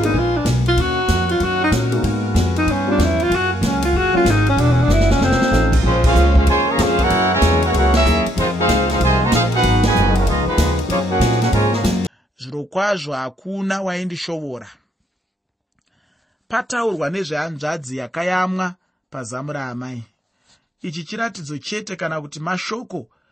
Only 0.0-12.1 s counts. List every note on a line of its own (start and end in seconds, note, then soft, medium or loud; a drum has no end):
0.00 0.13 G#1 medium
0.00 0.13 G#3 medium
0.00 0.13 A#3 medium
0.00 0.13 B3 medium
0.00 0.14 D4 medium
0.00 0.13 D#4 medium
0.00 0.13 G#4 medium
0.00 0.61 B4 medium
0.00 0.14 F5 medium
0.00 ride medium
0.04 0.20 D#4 medium
0.04 0.14 G#4 medium
0.13 0.44 A#1 medium
0.13 0.35 A#2 soft
0.13 0.36 G#3 soft
0.13 0.36 B3 soft
0.13 0.61 D4 medium
0.13 0.36 D4 soft
0.13 0.61 A#4 medium
0.13 0.61 G#5 medium
0.18 0.38 F4 medium
0.36 0.47 D4 medium
0.45 0.76 B1 loud
0.45 0.67 A#2 medium
0.45 0.67 G#3 medium
0.45 0.68 B3 medium
0.45 0.68 D4 medium
0.45 snare medium
0.45 hi-hat pedal medium
0.45 ride medium
0.66 0.82 F4 medium
0.66 ride soft
0.76 1.08 D#2 medium
0.76 0.98 D#3 soft
0.76 0.99 A#3 soft
0.76 0.99 C#4 medium
0.76 2.03 D#4 medium
0.76 1.00 F#4 soft
0.76 2.66 A#4 medium
0.76 2.03 C#5 medium
0.76 2.04 F#5 medium
0.76 ride medium
0.81 1.30 F#4 loud
1.08 1.39 F2 medium
1.08 1.30 D#3 medium
1.08 1.30 A#3 medium
1.08 1.31 C#4 medium
1.08 1.31 F#4 medium
1.08 snare medium
1.08 hi-hat pedal medium
1.08 ride medium
1.29 1.45 F4 medium
1.29 ride soft
1.40 1.70 F#2 medium
1.40 1.62 D#3 soft
1.40 1.62 A#3 medium
1.40 1.63 C#4 medium
1.40 1.63 F#4 medium
1.40 1.62 F#4 loud
1.40 ride medium
1.64 1.70 D#4 loud
1.71 2.02 A#2 loud
1.71 1.93 D#3 medium
1.71 1.94 A#3 medium
1.71 1.94 C#4 medium
1.71 1.94 F#4 medium
1.71 snare medium
1.71 hi-hat pedal medium
1.71 ride medium
1.92 2.33 G#3 medium
1.92 2.33 A#3 medium
1.92 2.33 B3 medium
1.92 2.34 D#4 medium
1.92 2.34 F#4 medium
1.92 ride medium
2.03 2.34 G#2 medium
2.03 2.25 G#3 medium
2.03 2.25 B3 medium
2.03 2.26 F#4 medium
2.03 2.68 F#4 medium
2.03 2.26 A#4 medium
2.03 3.30 B4 medium
2.03 2.67 G#5 medium
2.03 ride medium
2.34 2.66 F2 medium
2.34 2.56 G#3 medium
2.34 2.57 B3 medium
2.34 2.57 F#4 medium
2.34 2.57 A#4 medium
2.34 snare medium
2.34 hi-hat pedal medium
2.34 ride medium
2.56 2.73 D#4 medium
2.56 ride medium
2.66 2.98 G2 medium
2.66 2.88 G2 medium
2.66 2.89 F3 medium
2.66 2.89 B3 medium
2.66 2.90 C#4 medium
2.66 3.30 F4 medium
2.66 3.31 C#5 medium
2.66 3.31 G5 medium
2.66 ride medium
2.72 2.90 C#4 medium
2.87 2.98 G3 medium
2.87 2.98 B3 medium
2.87 2.98 C#4 medium
2.87 2.98 D4 medium
2.87 3.05 D4 medium
2.87 2.98 F4 medium
2.98 3.29 E2 loud
2.98 3.20 G2 medium
2.98 3.21 F3 medium
2.98 3.21 B3 medium
2.98 3.21 C#4 medium
2.98 snare medium
2.98 hi-hat pedal medium
2.98 ride medium
3.04 3.24 E4 medium
3.20 3.37 F4 loud
3.20 ride medium
3.30 3.61 F#2 medium
3.30 3.52 F#3 soft
3.30 3.52 A#3 soft
3.30 3.53 F4 soft
3.30 4.57 F#4 medium
3.30 3.53 G#4 soft
3.30 4.57 A#4 medium
3.30 4.57 F5 medium
3.30 4.57 G#5 medium
3.30 ride medium
3.35 3.53 F#4 loud
3.53 3.68 A#3 medium
3.61 3.93 C#2 loud
3.61 3.84 F#3 medium
3.61 3.84 A#3 medium
3.61 3.84 F4 medium
3.61 3.84 G#4 medium
3.61 snare medium
3.61 hi-hat pedal medium
3.61 ride medium
3.66 3.84 C#4 medium
3.82 3.99 F4 medium
3.82 ride medium
3.93 4.12 F#1 medium
3.93 4.15 F#3 medium
3.93 4.16 A#3 medium
3.93 4.16 F4 medium
3.93 4.17 G#4 medium
3.97 4.16 F#4 loud
4.14 4.24 F#3 medium
4.14 4.25 G#3 medium
4.14 4.25 A#3 medium
4.14 4.25 C#4 medium
4.14 4.25 F4 medium
4.14 4.31 F4 loud
4.14 muted upright bass stroke soft
4.25 4.56 G#1 loud
4.25 4.47 F#3 medium
4.25 4.47 A#3 medium
4.25 4.48 F4 medium
4.25 4.48 G#4 medium
4.25 snare medium
4.25 hi-hat pedal medium
4.25 ride medium
4.30 4.48 D#4 medium
4.46 4.62 C#4 loud
4.46 ride medium
4.56 4.87 E1 medium
4.56 4.79 E3 soft
4.56 4.79 G#3 soft
4.56 4.80 D4 medium
4.56 5.20 E4 medium
4.56 4.80 F#4 medium
4.56 5.20 G#4 medium
4.56 5.20 D5 medium
4.56 5.20 F#5 medium
4.56 ride medium
4.61 4.73 D4 medium
4.72 4.84 C#4 medium
4.83 4.94 D4 medium
4.88 5.18 F#1 loud
4.88 5.10 E3 medium
4.88 5.11 G#3 medium
4.88 5.11 D4 medium
4.88 5.11 F#4 medium
4.88 snare medium
4.88 hi-hat pedal medium
4.93 5.11 E4 loud
5.00 snare medium
5.10 5.25 C#4 medium
5.10 snare medium
5.19 5.39 F1 medium
5.19 5.41 F2 soft
5.19 5.42 D#3 medium
5.19 5.42 A3 medium
5.19 5.43 C#4 medium
5.19 5.84 D#4 medium
5.19 5.83 A4 medium
5.19 5.83 C5 medium
5.19 5.83 F5 medium
5.19 snare medium
5.24 5.80 C4 loud
5.31 snare medium
5.40 muted upright bass stroke soft
5.40 snare loud
5.51 5.82 A1 loud
5.51 5.73 F2 medium
5.51 5.74 D#3 medium
5.51 5.70 F3 medium
5.51 5.70 A3 medium
5.51 5.74 A3 medium
5.51 5.71 C4 medium
5.51 5.71 C#4 medium
5.51 5.74 C#4 medium
5.51 5.71 D#4 medium
5.51 snare medium
5.51 hi-hat pedal medium
5.72 kick medium
5.72 crash medium
5.82 6.14 A#1 loud
5.82 7.09 C#3 medium
5.82 6.03 F3 medium
5.82 10.22 G#3 medium
5.82 6.03 G#3 medium
5.82 6.04 A#3 medium
5.82 8.21 A#3 medium
5.82 6.03 C4 medium
5.82 6.05 C#4 soft
5.82 7.09 C#4 medium
5.82 6.04 C#4 medium
5.82 6.04 F4 medium
5.82 6.05 G#4 medium
5.82 6.05 C5 medium
5.82 6.04 C5 loud
5.86 6.04 G#3 medium
6.04 6.34 G#3 medium
6.04 6.34 C#4 medium
6.04 6.35 C#4 medium
6.04 6.34 F4 loud
6.04 6.35 G#4 medium
6.04 6.35 C5 medium
6.04 6.35 F5 loud
6.04 kick loud
6.04 crash medium
6.15 6.46 C#2 loud
6.15 6.36 A#3 medium
6.15 6.37 C#4 medium
6.15 6.37 G#4 medium
6.15 6.38 C5 medium
6.15 hi-hat pedal medium
6.35 6.47 G#3 medium
6.35 6.47 C#4 medium
6.35 6.48 C#4 medium
6.35 6.47 F4 medium
6.35 6.48 G#4 medium
6.35 6.48 C5 medium
6.35 6.48 F5 loud
6.35 kick medium
6.46 6.77 D#2 medium
6.46 6.67 C#3 medium
6.46 6.67 F3 medium
6.46 6.67 G#3 loud
6.46 6.68 A#3 soft
6.46 6.69 C#4 soft
6.46 6.67 F4 loud
6.46 6.69 G#4 soft
6.46 6.70 C5 medium
6.46 6.67 C5 loud
6.46 6.67 C#5 medium
6.46 6.67 G#5 loud
6.46 ride medium
6.68 6.79 C#3 medium
6.68 6.79 F3 medium
6.68 6.80 A#3 medium
6.68 6.80 G#4 medium
6.68 6.80 C#5 medium
6.68 6.80 F5 medium
6.68 6.80 A#5 loud
6.78 7.09 F2 loud
6.78 6.99 G#3 medium
6.78 7.00 A#3 medium
6.78 7.00 C#4 medium
6.78 6.98 C#4 medium
6.78 6.99 F4 medium
6.78 7.01 G#4 medium
6.78 7.00 G#4 medium
6.78 7.01 C5 medium
6.78 snare medium
6.78 hi-hat pedal medium
6.78 ride medium
6.82 7.01 C#4 medium
6.82 7.00 C5 medium
6.82 7.01 F5 loud
6.99 7.31 A#3 medium
6.99 7.31 C#4 medium
6.99 7.31 F#4 medium
6.99 7.32 C#5 loud
6.99 7.32 F#5 loud
6.99 kick medium
6.99 ride medium
7.03 7.32 E4 loud
7.03 7.32 A#4 loud
7.09 7.41 F#2 medium
7.09 8.21 E3 medium
7.09 7.31 F#3 soft
7.09 7.32 A#3 medium
7.09 7.32 E4 medium
7.09 8.21 F#4 medium
7.09 7.32 G#4 medium
7.09 ride medium
7.32 7.61 C#3 loud
7.32 7.61 E3 medium
7.32 7.60 G#3 loud
7.32 7.62 E4 loud
7.32 7.62 A#4 loud
7.32 7.62 C#5 loud
7.32 7.62 G#5 loud
7.42 7.72 E2 loud
7.42 7.63 F#3 medium
7.42 7.63 A#3 medium
7.42 7.64 E4 medium
7.42 7.64 G#4 medium
7.42 snare medium
7.42 hi-hat pedal medium
7.42 ride medium
7.62 7.74 A#3 medium
7.62 7.74 C#4 medium
7.62 7.75 E4 medium
7.62 7.74 F#4 medium
7.62 7.74 A#4 medium
7.62 7.75 C#5 medium
7.62 7.75 F#5 loud
7.62 ride medium
7.73 8.04 C#2 medium
7.73 7.94 F#3 medium
7.73 7.95 A#3 medium
7.73 7.95 E4 medium
7.73 7.94 E4 medium
7.73 7.95 G#4 medium
7.73 ride medium
7.77 7.94 A#3 medium
7.77 7.94 C#4 medium
7.77 7.95 F#4 loud
7.77 7.94 A#4 medium
7.77 7.94 C#5 medium
7.77 7.94 F#5 loud
7.94 8.25 A#3 medium
7.94 8.25 C#4 medium
7.94 8.25 E4 medium
7.94 8.25 G#4 medium
7.94 8.25 A#4 medium
7.94 8.25 E5 loud
7.94 snare loud
7.94 ride medium
8.05 8.24 D#2 loud
8.05 8.26 F#3 medium
8.05 8.27 A#3 medium
8.05 8.27 E4 medium
8.05 8.27 G#4 medium
8.05 hi-hat pedal medium
8.25 muted upright bass stroke soft
8.25 ride medium
8.36 8.67 F2 medium
8.36 10.88 D#3 medium
8.36 8.47 D#3 medium
8.36 8.57 F3 soft
8.36 8.48 G#3 medium
8.36 8.58 C4 soft
8.36 9.62 C4 medium
8.36 8.47 C4 medium
8.36 8.58 D#4 soft
8.36 8.48 D#4 medium
8.36 9.63 F4 medium
8.36 8.59 G#4 medium
8.36 8.48 C5 medium
8.36 ride medium
8.40 8.48 F4 medium
8.60 8.88 G#3 medium
8.60 8.88 C4 medium
8.60 8.88 D#4 medium
8.60 8.88 F4 medium
8.60 8.88 G#4 medium
8.60 8.88 C5 medium
8.60 8.88 F5 loud
8.68 8.99 C#2 loud
8.68 8.89 F3 medium
8.68 8.90 C4 medium
8.68 8.90 D#4 medium
8.68 8.90 G#4 medium
8.68 snare medium
8.68 hi-hat pedal medium
8.68 ride medium
8.89 9.01 G#3 medium
8.89 9.01 C4 medium
8.89 9.01 D#4 medium
8.89 9.01 F4 medium
8.89 9.01 G#4 medium
8.89 9.01 C5 medium
8.89 9.01 F5 medium
8.89 snare soft
8.89 ride medium
8.99 9.31 C2 medium
8.99 9.21 F3 medium
8.99 9.21 C4 medium
8.99 9.22 D#4 medium
8.99 9.22 G#4 medium
8.99 ride medium
9.03 9.21 C3 medium
9.03 9.20 D#3 medium
9.03 9.20 G#3 medium
9.03 9.21 F4 medium
9.03 9.21 C5 medium
9.03 9.21 D#5 medium
9.03 9.21 G#5 loud
9.24 9.34 A#3 medium
9.24 9.33 F#4 medium
9.24 9.33 C5 medium
9.24 9.34 D#5 medium
9.24 9.34 A#5 loud
9.32 9.62 A#1 loud
9.32 9.53 F3 medium
9.32 9.43 G#3 medium
9.32 9.53 C4 medium
9.32 9.53 D#4 medium
9.32 9.44 D#4 medium
9.32 9.44 F4 medium
9.32 9.54 G#4 medium
9.32 9.44 G#4 medium
9.32 9.44 F5 medium
9.32 snare medium
9.32 hi-hat pedal medium
9.32 ride medium
9.36 9.44 C4 medium
9.36 9.44 C5 medium
9.52 9.83 B3 medium
9.52 9.83 D#4 medium
9.52 9.83 F#4 medium
9.52 9.83 G#4 loud
9.52 9.83 B4 loud
9.52 9.83 F#5 loud
9.52 ride medium
9.62 9.94 G#1 loud
9.62 9.84 G#2 soft
9.62 9.84 F#3 medium
9.62 10.25 B3 medium
9.62 9.85 B3 medium
9.62 9.85 D#4 medium
9.62 10.26 F#4 medium
9.62 ride medium
9.83 10.14 B2 medium
9.83 10.14 D#3 medium
9.83 10.14 G#3 medium
9.83 10.14 F#4 medium
9.83 10.15 B4 medium
9.83 10.14 D#5 medium
9.83 10.14 G#5 loud
9.83 snare loud
9.83 ride medium
9.94 10.25 F#1 loud
9.94 10.16 G#2 medium
9.94 10.16 F#3 medium
9.94 10.16 B3 medium
9.94 10.17 D#4 medium
9.94 hi-hat pedal medium
10.15 10.27 C#4 medium
10.15 10.27 F4 medium
10.15 10.27 F#4 medium
10.15 10.27 A#4 medium
10.15 10.27 F5 medium
10.15 ride medium
10.25 10.45 C#2 medium
10.25 10.47 C#3 medium
10.25 10.48 F3 medium
10.25 10.46 G#3 medium
10.25 10.89 B3 medium
10.25 10.48 B3 soft
10.25 10.46 B3 medium
10.25 10.89 C#4 medium
10.25 12.07 D#4 medium
10.25 10.46 D#4 medium
10.25 10.48 D#4 medium
10.25 10.46 F4 medium
10.25 ride medium
10.29 10.47 G#4 medium
10.29 10.47 D#5 medium
10.46 10.77 F3 medium
10.46 10.77 G#3 medium
10.46 10.77 B3 medium
10.46 10.77 D#4 medium
10.46 10.77 F4 medium
10.46 10.77 B4 loud
10.46 muted upright bass stroke soft
10.57 10.88 D#2 loud
10.57 10.79 C#3 medium
10.57 10.79 F3 medium
10.57 10.79 B3 medium
10.57 10.80 D#4 medium
10.57 snare medium
10.57 hi-hat pedal medium
10.57 ride medium
10.79 ride medium
10.88 11.19 F#2 medium
10.88 12.07 C#3 medium
10.88 10.99 F3 medium
10.88 11.10 F#3 soft
10.88 12.07 G#3 medium
10.88 12.07 A#3 medium
10.88 11.11 A#3 soft
10.88 10.99 A#3 medium
10.88 11.00 A#3 medium
10.88 11.11 C4 soft
10.88 10.99 C#4 medium
10.88 11.11 F4 soft
10.88 11.00 F4 medium
10.88 10.99 G#4 medium
10.88 10.99 C#5 medium
10.88 ride medium
11.10 11.39 A#3 medium
11.10 11.40 C#4 medium
11.10 11.39 F#4 medium
11.10 11.40 G#4 medium
11.10 11.40 A#4 medium
11.10 11.40 F#5 loud
11.19 11.51 A#2 loud
11.19 11.42 F#3 medium
11.19 11.42 A#3 medium
11.19 11.42 C4 medium
11.19 11.43 F4 medium
11.19 snare medium
11.19 hi-hat pedal medium
11.19 ride medium
11.31 snare soft
11.42 11.52 A#3 medium
11.42 11.52 C#4 medium
11.42 11.53 C#4 medium
11.42 11.52 F#4 medium
11.42 11.53 G#4 medium
11.42 11.53 A#4 medium
11.42 11.53 F#5 medium
11.42 snare medium
11.42 ride medium
11.52 11.83 G#2 medium
11.52 11.71 C#3 medium
11.52 11.71 F3 medium
11.52 11.74 F#3 soft
11.52 11.71 G#3 medium
11.52 11.74 A#3 medium
11.52 11.74 C4 medium
11.52 11.72 F4 medium
11.52 11.75 F4 medium
11.52 11.72 A#4 medium
11.52 11.72 C#5 medium
11.52 11.72 G#5 medium
11.52 ride medium
11.71 11.83 C#3 medium
11.71 11.83 F3 medium
11.71 11.83 A#3 medium
11.71 11.84 G#4 medium
11.71 11.85 C#5 medium
11.71 11.84 F5 medium
11.71 11.85 A#5 medium
11.71 snare soft
11.83 12.07 F#2 loud
11.83 12.05 F#3 medium
11.83 12.05 A#3 medium
11.83 12.05 C4 medium
11.83 12.06 F4 medium
11.83 snare medium
11.83 hi-hat pedal medium
11.83 ride medium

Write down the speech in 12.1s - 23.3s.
zviro kwazvo hakuna waindishovora pataurwa nezvehanzvadzi yakayamwa pazamu raamai. Ichi chiratidzo chete kana kuti mashoko